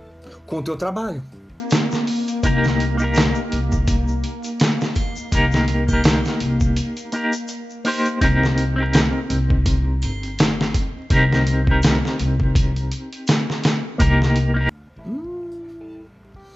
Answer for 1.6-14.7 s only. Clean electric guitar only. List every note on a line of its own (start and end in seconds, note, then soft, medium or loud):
1.60 2.38 C4 medium
1.60 2.39 D#4 medium
1.60 2.40 G4 medium
1.60 2.41 A#4 medium
2.43 2.95 A#3 medium
2.43 2.95 D#4 medium
2.43 2.96 G4 medium
2.43 2.96 A#4 loud
2.97 5.27 A#3 medium
2.97 5.28 D#4 medium
3.02 5.29 G4 medium
3.02 5.31 A#4 medium
5.32 5.84 A#3 medium
5.32 5.84 D#4 medium
5.32 5.85 G4 medium
5.32 5.85 A#4 loud
5.87 7.09 A#3 medium
5.87 7.10 D#4 medium
5.91 7.11 G4 medium
5.91 7.12 A#4 medium
7.13 7.33 A#3 medium
7.13 7.34 D#4 medium
7.13 7.34 G4 medium
7.13 7.35 A#4 medium
7.85 8.17 A#3 loud
7.85 8.18 D#4 medium
7.85 8.18 G4 medium
7.85 8.19 C5 loud
8.21 8.73 C4 medium
8.21 8.73 D#4 medium
8.21 8.74 G4 medium
8.21 8.75 A#4 medium
8.76 11.06 C4 medium
8.76 11.07 D#4 medium
8.80 11.08 G4 medium
8.80 11.09 A#4 medium
11.10 11.62 C4 medium
11.10 11.62 D#4 medium
11.10 11.63 G4 medium
11.10 11.64 A#4 loud
11.64 13.95 C4 medium
11.64 13.96 D#4 medium
11.69 13.97 G4 medium
11.69 13.98 A#4 medium
13.98 14.51 A#3 medium
13.98 14.51 D#4 medium
13.98 14.52 G4 medium
13.98 14.52 A#4 loud
14.54 14.69 A#3 medium
14.54 14.69 D#4 medium
14.59 14.69 G4 medium
14.59 14.69 A#4 medium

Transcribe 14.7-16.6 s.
Hum.